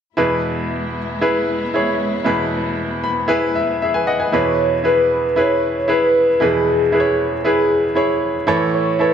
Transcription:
0.17 2.21 E2 medium
0.17 2.21 B2 soft
0.17 4.29 G#3 medium
0.17 4.29 B3 medium
0.17 4.29 E4 medium
0.17 0.97 E4 medium
0.17 0.98 G#4 medium
0.17 0.98 B4 medium
1.21 1.62 E4 medium
1.21 1.62 G#4 medium
1.21 1.62 B4 medium
1.74 2.14 E4 medium
1.74 2.14 G#4 medium
1.74 2.15 C#5 medium
2.24 4.29 E2 medium
2.24 4.29 B2 medium
2.24 3.05 E4 medium
2.24 3.06 G#4 medium
2.24 3.06 B4 medium
3.04 3.28 B5 medium
3.28 3.69 E4 medium
3.28 3.55 G#4 medium
3.28 3.55 B4 medium
3.28 3.53 G#5 medium
3.55 3.79 E5 medium
3.82 3.95 G#4 soft
3.82 4.06 E5 medium
3.94 4.07 B4 soft
3.94 4.07 G#5 medium
4.07 4.31 D#5 medium
4.07 4.19 F#5 medium
4.20 4.32 B4 soft
4.20 4.45 G#5 soft
4.32 6.37 E2 medium
4.32 6.37 B2 medium
4.32 4.73 E4 medium
4.32 4.73 G#4 medium
4.32 4.74 B4 medium
4.32 4.82 C#5 loud
4.84 5.24 E4 medium
4.84 5.25 G#4 medium
4.84 5.25 B4 medium
4.84 5.40 B4 medium
5.36 5.77 E4 medium
5.36 5.77 G#4 medium
5.36 5.77 B4 medium
5.36 5.89 C#5 medium
5.88 6.28 E4 medium
5.88 6.29 G#4 medium
5.88 6.29 B4 medium
5.88 6.43 B4 medium
6.40 8.44 E2 medium
6.40 8.44 B2 medium
6.40 6.80 E4 medium
6.40 6.81 G#4 medium
6.40 6.93 G#4 medium
6.40 6.81 B4 medium
6.92 7.32 E4 medium
6.92 7.33 G#4 medium
6.92 7.41 G#4 medium
6.92 7.00 B4 medium
7.00 7.36 C#5 medium
7.44 7.84 E4 medium
7.44 7.85 G#4 medium
7.44 8.19 G#4 medium
7.44 7.85 B4 medium
7.95 8.36 E4 medium
7.95 8.36 G#4 medium
7.95 8.36 C#5 medium
8.47 9.13 A2 medium
8.47 9.13 E3 medium
8.47 8.87 E4 medium
8.47 8.88 A4 medium
8.47 8.88 C#5 medium
8.75 8.98 C#5 loud
8.99 9.13 E4 medium
8.99 9.13 A4 medium
8.99 9.13 B4 loud
8.99 9.13 C#5 medium

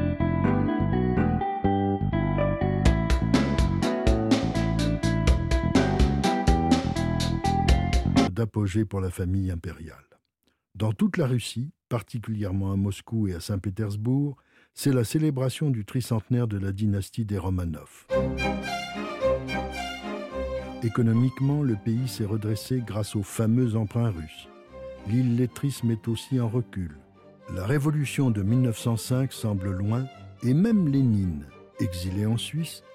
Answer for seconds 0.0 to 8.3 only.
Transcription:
0.00 0.10 F1 medium
0.00 0.12 D4 medium
0.20 0.44 F1 medium
0.20 0.51 E4 medium
0.44 0.64 G1 medium
0.44 0.78 A3 medium
0.44 0.78 B3 medium
0.44 0.78 D4 medium
0.44 0.78 G4 medium
0.68 0.84 E4 medium
0.80 0.90 G1 medium
0.92 1.12 B1 medium
0.92 1.24 F#4 medium
1.16 1.36 E1 medium
1.16 1.34 A3 medium
1.16 1.34 B3 medium
1.16 1.34 D4 medium
1.16 1.34 G4 medium
1.41 1.56 G4 medium
1.64 1.94 G2 medium
1.64 1.96 G4 medium
2.01 2.11 G1 medium
2.12 2.52 G1 medium
2.12 2.44 E4 medium
2.38 2.83 D5 medium
2.61 2.86 G1 medium
2.61 2.77 F#4 medium
2.85 3.05 A1 medium
2.85 3.17 E4 medium
2.85 kick loud
2.85 closed hi-hat medium
3.10 kick medium
3.10 closed hi-hat medium
3.22 3.32 A1 medium
3.34 3.53 C#2 medium
3.34 3.51 A3 medium
3.34 3.51 B3 medium
3.34 3.51 C#4 medium
3.34 3.65 E4 medium
3.34 3.51 E4 medium
3.34 snare loud
3.34 closed hi-hat medium
3.58 3.78 F#1 medium
3.58 kick medium
3.58 closed hi-hat medium
3.82 4.50 A3 medium
3.82 4.50 B3 medium
3.82 4.50 C#4 medium
3.82 4.50 E4 medium
3.82 4.14 F#4 medium
3.82 closed hi-hat medium
4.07 4.36 A2 medium
4.07 kick medium
4.07 closed hi-hat medium
4.31 snare loud
4.31 closed hi-hat medium
4.43 4.52 A1 medium
4.55 4.94 A1 medium
4.55 4.70 E4 medium
4.55 snare soft
4.55 closed hi-hat medium
4.79 4.94 D4 medium
4.79 closed hi-hat medium
5.03 5.27 A1 medium
5.03 5.34 E4 medium
5.03 closed hi-hat medium
5.27 5.47 E1 medium
5.27 kick loud
5.27 closed hi-hat medium
5.51 5.67 E4 medium
5.51 kick medium
5.51 closed hi-hat medium
5.63 5.73 E1 medium
5.75 5.95 G1 medium
5.75 5.93 G3 medium
5.75 5.93 B3 medium
5.75 5.93 E4 medium
5.75 6.07 F#4 medium
5.75 5.93 G4 medium
5.75 snare loud
5.75 closed hi-hat medium
5.99 6.19 C#2 medium
5.99 kick medium
5.99 snare soft
5.99 closed hi-hat medium
6.24 6.41 G3 medium
6.24 6.41 B3 medium
6.24 6.41 E4 medium
6.24 6.40 G4 medium
6.24 6.41 G4 medium
6.24 snare soft
6.24 closed hi-hat medium
6.47 6.77 E2 medium
6.47 6.79 G4 medium
6.47 kick medium
6.47 closed hi-hat medium
6.71 snare loud
6.71 closed hi-hat medium
6.84 6.94 E1 medium
6.96 7.35 E1 medium
6.96 7.27 E4 medium
6.96 closed hi-hat medium
7.20 closed hi-hat medium
7.44 7.69 E1 medium
7.44 7.60 G4 medium
7.44 closed hi-hat medium
7.68 7.88 F1 medium
7.68 7.99 F4 medium
7.68 kick loud
7.68 closed hi-hat medium
7.93 kick medium
7.93 closed hi-hat medium
8.05 8.15 F1 medium
8.16 8.28 A1 medium
8.16 8.28 A3 medium
8.16 8.28 C4 medium
8.16 8.28 F4 medium
8.16 8.28 G4 medium
8.16 snare loud
8.16 closed hi-hat medium

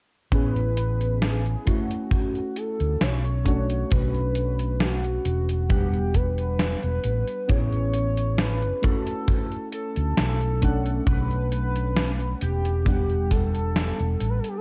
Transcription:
0.31 1.54 A1 medium
0.31 1.58 B3 medium
0.31 1.58 C#4 medium
0.31 1.59 E4 medium
0.31 1.59 G#4 medium
0.31 1.24 B4 loud
0.31 kick loud
0.31 closed hi-hat soft
0.56 closed hi-hat soft
0.77 closed hi-hat medium
1.01 closed hi-hat soft
1.22 1.69 G#4 medium
1.22 snare loud
1.22 closed hi-hat soft
1.46 closed hi-hat soft
1.65 3.37 A3 medium
1.65 3.38 C#4 medium
1.65 3.38 E4 medium
1.65 2.59 F#4 loud
1.65 3.38 F#4 medium
1.65 kick medium
1.65 closed hi-hat medium
1.91 closed hi-hat soft
2.11 kick loud
2.11 closed hi-hat soft
2.35 closed hi-hat soft
2.56 3.03 A4 medium
2.56 closed hi-hat medium
2.80 2.96 D2 medium
2.80 closed hi-hat soft
3.01 3.82 B1 medium
3.01 3.93 C#5 loud
3.01 snare loud
3.01 closed hi-hat soft
3.25 closed hi-hat soft
3.44 5.61 A3 medium
3.44 5.61 C#4 medium
3.44 5.62 D4 medium
3.44 5.62 F#4 medium
3.44 kick medium
3.44 closed hi-hat medium
3.70 closed hi-hat soft
3.91 5.17 B1 medium
3.91 4.83 B4 loud
3.91 kick loud
3.91 closed hi-hat soft
4.14 closed hi-hat soft
4.35 closed hi-hat medium
4.59 closed hi-hat soft
4.80 5.70 F#4 medium
4.80 snare loud
4.80 closed hi-hat soft
5.04 closed hi-hat soft
5.25 6.73 E1 medium
5.25 closed hi-hat medium
5.49 closed hi-hat soft
5.69 7.40 G3 medium
5.69 7.41 B3 medium
5.69 7.41 D4 medium
5.69 6.17 G4 medium
5.69 7.42 F#5 medium
5.69 kick loud
5.69 closed hi-hat medium
5.93 closed hi-hat soft
6.14 7.51 B4 loud
6.14 kick medium
6.14 closed hi-hat medium
6.38 closed hi-hat soft
6.59 snare loud
6.59 closed hi-hat soft
6.83 6.99 E1 medium
6.83 closed hi-hat soft
7.04 7.22 A1 medium
7.04 closed hi-hat medium
7.27 closed hi-hat soft
7.48 8.71 A1 medium
7.48 8.74 B3 medium
7.48 8.75 C#4 medium
7.48 8.75 E4 medium
7.48 8.76 G#4 medium
7.48 8.41 C#5 loud
7.48 kick loud
7.48 closed hi-hat soft
7.72 closed hi-hat soft
7.94 closed hi-hat medium
8.17 closed hi-hat soft
8.38 8.83 B4 loud
8.38 snare loud
8.38 closed hi-hat soft
8.62 closed hi-hat soft
8.82 10.53 A3 medium
8.82 10.54 C#4 medium
8.82 10.54 E4 medium
8.82 10.55 F#4 medium
8.82 9.69 A4 loud
8.82 kick loud
8.82 closed hi-hat medium
9.07 closed hi-hat soft
9.28 kick loud
9.28 closed hi-hat soft
9.52 closed hi-hat soft
9.72 11.03 A4 loud
9.72 closed hi-hat medium
9.96 10.12 D2 medium
9.96 closed hi-hat soft
10.17 10.99 B1 medium
10.17 snare loud
10.17 closed hi-hat medium
10.41 closed hi-hat soft
10.61 12.77 A3 medium
10.61 12.78 C#4 medium
10.61 12.78 D4 medium
10.61 12.79 F#5 medium
10.61 kick medium
10.61 closed hi-hat medium
10.86 closed hi-hat soft
11.07 12.33 B1 medium
11.07 12.38 B4 loud
11.07 kick loud
11.07 closed hi-hat soft
11.31 closed hi-hat soft
11.52 closed hi-hat medium
11.76 closed hi-hat soft
11.96 snare loud
11.96 closed hi-hat soft
12.20 closed hi-hat soft
12.41 13.90 E1 medium
12.41 13.33 G4 loud
12.41 closed hi-hat medium
12.65 closed hi-hat soft
12.85 14.56 G3 medium
12.85 14.57 B3 medium
12.85 14.57 D4 medium
12.85 14.58 F#5 medium
12.85 kick loud
12.85 closed hi-hat soft
13.10 closed hi-hat soft
13.31 14.31 A4 loud
13.31 kick medium
13.31 closed hi-hat medium
13.55 closed hi-hat soft
13.76 snare loud
13.76 closed hi-hat soft
13.99 14.15 E1 medium
13.99 closed hi-hat soft
14.20 14.38 A1 medium
14.20 closed hi-hat medium
14.29 14.41 B4 medium
14.39 14.50 A4 medium
14.44 closed hi-hat soft
14.48 14.59 G4 medium
14.57 14.60 A4 medium

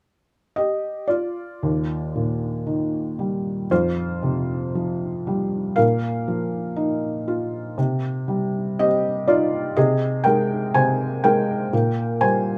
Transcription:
0.56 1.06 G4 medium
0.56 1.05 D#5 medium
1.08 3.67 F4 soft
1.08 3.66 D5 medium
1.63 3.67 D#2 soft
2.15 3.67 A#2 soft
2.67 3.67 D#3 soft
3.19 3.69 G3 soft
3.71 5.73 F2 medium
3.71 5.73 F4 medium
3.71 5.83 C5 medium
4.23 5.73 C3 soft
4.75 5.74 F3 soft
5.27 5.76 G3 soft
5.76 7.74 A#2 medium
5.76 8.74 A#4 medium
5.76 8.87 F5 medium
6.28 7.74 F3 soft
6.76 7.75 D#4 soft
7.28 7.77 F4 soft
7.78 9.73 C3 medium
8.28 9.72 G3 soft
8.79 9.74 C4 soft
8.79 9.25 G4 medium
8.79 9.30 D#5 medium
9.28 9.76 D#4 soft
9.28 9.73 F4 medium
9.28 9.73 D5 medium
9.77 10.73 C3 medium
9.77 10.22 G#4 medium
9.77 10.26 D#5 medium
10.24 11.23 G#3 soft
10.24 10.71 A#4 medium
10.24 10.75 G5 medium
10.74 11.70 C3 soft
10.74 11.21 C5 medium
10.74 11.20 G#5 medium
11.24 11.71 G#3 soft
11.24 12.17 A#4 medium
11.24 12.24 G5 medium
11.73 12.58 A#2 medium
12.21 12.58 G3 soft
12.21 12.58 C5 medium
12.21 12.58 G#5 medium

